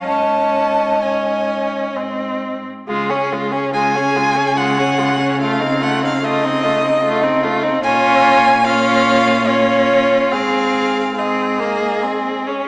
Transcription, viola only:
0.07 1.00 C#4 medium
1.02 1.98 C#4 medium
1.96 2.67 C4 medium
2.87 3.11 G#3 medium
3.10 3.34 C#4 medium
3.33 3.53 G#3 medium
3.51 3.73 C#4 medium
3.73 3.96 G#3 medium
3.95 4.17 C#4 medium
4.15 4.37 G#3 medium
4.36 4.57 C#4 medium
4.57 4.80 G#3 medium
4.78 5.00 C#4 medium
4.99 5.20 G#3 medium
5.19 5.40 C#4 medium
5.41 5.63 A3 medium
5.61 5.83 C4 medium
5.82 6.04 A3 medium
6.02 6.22 C4 medium
6.22 6.46 A3 medium
6.44 6.66 C4 medium
6.64 6.86 A3 medium
6.84 7.03 C4 medium
7.04 7.25 A3 medium
7.23 7.46 C4 medium
7.44 7.65 A3 medium
7.63 7.83 C4 medium
7.83 8.60 C#4 loud
8.65 9.45 C#4 medium
9.47 10.33 C#4 medium
10.31 11.16 C4 medium
11.16 11.61 C4 medium
11.60 12.04 A#3 medium
12.03 12.49 C4 medium
12.47 12.68 C#4 medium

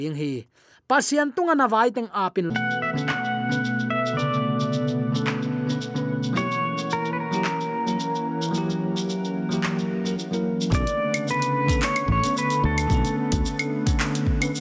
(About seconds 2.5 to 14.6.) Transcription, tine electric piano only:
2.94 3.08 D3 medium
2.94 3.09 B3 medium
2.94 3.09 C#4 medium
2.94 3.10 A4 medium
3.49 3.58 D3 medium
3.49 3.58 B3 medium
3.49 3.59 C#4 medium
3.49 3.59 B4 medium
4.13 5.09 D3 medium
4.13 5.10 B3 medium
4.18 5.11 C#3 medium
4.18 5.12 A4 medium
5.12 5.64 D3 medium
5.12 5.65 B3 medium
5.12 5.65 C#4 medium
5.12 5.66 A4 medium
5.67 5.76 D3 medium
5.67 5.77 B3 medium
5.67 5.77 C#4 medium
5.67 5.78 B4 medium
5.94 6.32 D3 medium
5.94 6.32 B3 medium
5.94 6.33 C#4 medium
5.94 6.34 B4 medium
6.33 6.44 F#3 medium
6.33 6.45 A#3 medium
6.33 6.45 E4 medium
6.33 6.46 G4 medium
7.31 7.45 F#3 medium
7.31 7.45 A#3 medium
7.31 7.46 E4 medium
7.31 7.47 G4 medium
7.86 7.95 F#3 medium
7.86 7.95 A#3 medium
7.86 7.96 E4 medium
7.86 7.97 A#4 medium
8.51 9.46 F#3 medium
8.51 9.47 A#3 medium
8.55 9.48 E4 medium
8.55 9.49 G4 medium
9.49 10.01 F#3 medium
9.49 10.02 A#3 medium
9.49 10.03 E4 medium
9.53 10.03 G4 medium
10.04 10.13 F#3 medium
10.04 10.13 A#3 medium
10.04 10.14 E4 medium
10.04 10.15 A#4 medium
10.31 10.69 F#3 medium
10.31 10.69 A#3 medium
10.31 10.70 E4 medium
10.31 10.70 A#4 medium
10.70 10.81 D3 medium
10.70 10.82 B3 medium
10.70 10.82 C#4 medium
10.70 10.83 A4 loud
11.67 11.81 D3 medium
11.67 11.81 B3 medium
11.67 11.82 C#4 medium
11.67 11.83 A4 medium
12.22 12.31 D3 medium
12.22 12.32 B3 medium
12.22 12.32 C#4 medium
12.22 12.33 B4 medium
12.87 13.82 D3 medium
12.87 13.83 B3 medium
12.92 13.84 C#4 medium
12.92 13.86 A4 medium
13.86 14.38 D3 medium
13.86 14.38 B3 medium
13.86 14.39 C#4 medium
13.86 14.39 A4 medium
14.40 14.49 D3 medium
14.40 14.50 B3 medium
14.40 14.50 C#4 medium
14.40 14.51 B4 medium

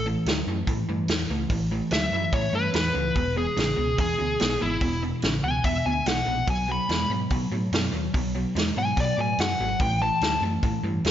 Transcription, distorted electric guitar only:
0.06 0.24 A2 medium
0.06 0.24 E3 medium
0.27 0.45 A2 medium
0.27 0.45 F#3 loud
0.48 0.66 A2 medium
0.48 0.66 E3 medium
0.68 0.86 A2 medium
0.68 0.87 E3 medium
0.89 1.07 A2 medium
0.89 1.07 E3 medium
1.09 1.28 A2 medium
1.09 1.28 E3 medium
1.30 1.49 A2 medium
1.30 1.49 E3 medium
1.51 1.69 A2 medium
1.51 1.69 E3 medium
1.71 1.90 A2 medium
1.71 1.90 E3 medium
1.92 2.11 A2 medium
1.92 2.11 F#3 medium
2.13 2.31 A2 medium
2.13 2.32 E3 medium
2.34 2.52 A2 medium
2.34 2.52 E3 medium
2.53 2.72 A2 medium
2.53 2.73 E3 medium
2.74 2.93 A2 medium
2.74 2.93 E3 medium
2.95 3.14 A2 medium
2.95 3.14 E3 medium
3.16 3.35 E2 medium
3.16 3.35 B2 medium
3.37 3.55 E2 medium
3.37 3.56 B2 medium
3.57 3.76 E2 medium
3.57 3.76 C#3 medium
3.77 3.96 E2 medium
3.77 3.97 B2 medium
3.98 4.17 E2 medium
3.98 4.18 B2 medium
4.19 4.38 E2 medium
4.19 4.38 B2 medium
4.40 4.59 E2 medium
4.40 4.59 B2 medium
4.61 4.80 E2 medium
4.61 4.80 B2 medium
4.81 5.00 E2 medium
4.81 5.01 B2 medium
5.02 5.21 E2 medium
5.02 5.22 B2 medium
5.23 5.42 E2 medium
5.23 5.42 C#3 medium
5.45 5.63 E2 medium
5.45 5.63 B2 medium
5.65 5.84 E2 medium
5.65 5.84 B2 medium
5.86 6.05 E2 medium
5.86 6.05 B2 medium
6.06 6.25 E2 medium
6.06 6.25 B2 medium
6.27 6.45 E2 medium
6.27 6.46 B2 medium
6.48 6.66 B2 medium
6.48 6.67 F#3 medium
6.68 6.87 B2 medium
6.68 6.87 F#3 medium
6.89 7.08 B2 medium
6.89 7.08 G#3 medium
7.10 7.29 B2 medium
7.10 7.29 F#3 medium
7.31 7.49 B2 medium
7.31 7.50 F#3 medium
7.52 7.70 B2 medium
7.52 7.70 F#3 medium
7.73 7.91 B2 medium
7.73 7.91 F#3 medium
7.92 8.11 B2 medium
7.92 8.12 F#3 medium
8.14 8.32 B2 medium
8.14 8.33 F#3 medium
8.35 8.53 B2 medium
8.35 8.54 F#3 medium
8.55 8.74 B2 medium
8.55 8.74 G#3 medium
8.76 8.95 B2 medium
8.76 8.95 F#3 medium
8.97 9.15 B2 medium
8.97 9.16 F#3 medium
9.18 9.37 B2 medium
9.18 9.37 F#3 medium
9.39 9.58 B2 medium
9.39 9.58 F#3 medium
9.61 9.79 B2 medium
9.61 9.79 F#3 medium
9.81 9.99 A2 medium
9.81 9.99 E3 medium
10.02 10.20 A2 medium
10.02 10.20 E3 medium
10.22 10.41 A2 medium
10.22 10.41 F#3 medium
10.42 10.61 A2 medium
10.42 10.61 E3 medium
10.63 10.82 A2 medium
10.63 10.82 E3 medium
10.83 11.02 A2 medium
10.83 11.03 E3 medium
11.05 11.11 A2 medium
11.05 11.11 E3 medium

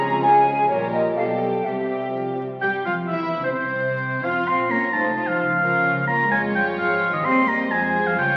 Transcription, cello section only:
0.00 0.67 C#3 medium
0.70 1.13 A#2 soft
1.17 1.64 B2 soft
1.66 2.40 C3 soft
2.62 2.83 G3 soft
2.85 3.08 F3 soft
3.08 3.43 E3 soft
3.43 3.54 C3 soft
3.55 4.23 C3 soft
4.24 4.47 F3 soft
4.47 4.70 C4 medium
4.70 4.78 A#3 soft
4.93 5.27 A3 medium
5.27 5.31 F3 medium
5.38 6.07 F3 medium
6.08 6.31 A#3 medium
6.30 6.54 G#3 medium
6.54 6.78 G3 medium
6.78 7.13 F3 medium
7.12 7.17 D#3 medium
7.24 7.47 C4 medium
7.48 7.71 A#3 medium
7.71 8.05 G#3 medium
8.06 8.18 F3 medium
8.18 8.36 G3 medium

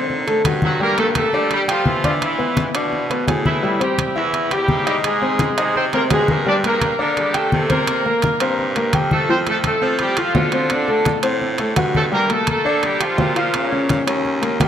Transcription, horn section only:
0.65 0.80 F#3 medium
0.65 0.80 F#4 medium
0.83 0.98 A#3 loud
0.83 0.98 A#4 loud
1.00 1.07 A3 medium
1.00 1.07 A4 medium
1.17 1.49 A3 medium
1.17 1.49 A4 medium
1.53 1.61 G3 medium
1.53 1.61 G4 medium
1.70 2.03 F3 medium
1.70 2.03 F4 medium
2.04 2.12 F3 medium
2.04 2.12 F4 medium
2.23 2.72 E3 medium
2.23 2.72 E4 medium
3.46 3.79 E3 medium
3.46 3.79 E4 medium
3.82 4.15 G3 medium
3.82 4.15 G4 medium
4.17 4.50 E3 medium
4.17 4.50 E4 medium
4.52 4.86 G3 medium
4.52 4.86 G4 medium
4.87 4.95 G3 medium
4.87 4.95 G4 medium
5.05 5.54 G#3 medium
5.05 5.54 G#4 medium
5.60 5.75 G#3 medium
5.60 5.75 G#4 medium
5.77 5.85 C4 medium
5.77 5.85 C5 loud
5.95 6.02 A#3 medium
5.95 6.02 A#4 medium
6.12 6.28 G#3 medium
6.12 6.28 G#4 medium
6.30 6.47 A#3 medium
6.30 6.47 A#4 medium
6.48 6.56 D4 medium
6.48 6.56 D5 loud
6.66 6.98 A#3 medium
6.66 6.98 A#4 medium
7.01 7.17 A#3 medium
7.01 7.17 A#4 medium
7.19 7.36 G3 medium
7.19 7.36 G4 medium
7.36 7.71 A3 medium
7.36 7.71 A4 medium
7.71 8.64 A#3 medium
7.71 8.64 A#4 medium
9.13 9.29 A3 medium
9.13 9.29 A4 medium
9.30 9.38 C4 medium
9.30 9.38 C5 loud
9.50 9.57 A3 medium
9.50 9.57 A4 medium
9.67 9.99 A3 medium
9.67 9.99 A4 medium
10.01 10.17 G3 medium
10.01 10.17 G4 medium
10.18 10.53 F3 medium
10.18 10.53 F4 medium
10.54 10.70 F3 medium
10.54 10.70 F4 medium
10.73 11.21 D3 medium
10.73 11.21 D4 medium
11.96 12.04 A3 medium
11.96 12.04 A4 medium
12.13 12.29 A#3 loud
12.13 12.29 A#4 loud
12.33 12.49 A3 medium
12.33 12.49 A4 medium
12.51 12.82 A3 medium
12.51 12.82 A4 medium
12.85 13.02 G3 medium
12.85 13.02 G4 medium
13.02 13.34 F3 medium
13.02 13.34 F4 medium
13.36 13.53 F3 medium
13.36 13.53 F4 medium
13.55 14.04 C#3 medium
13.55 14.04 C#4 medium

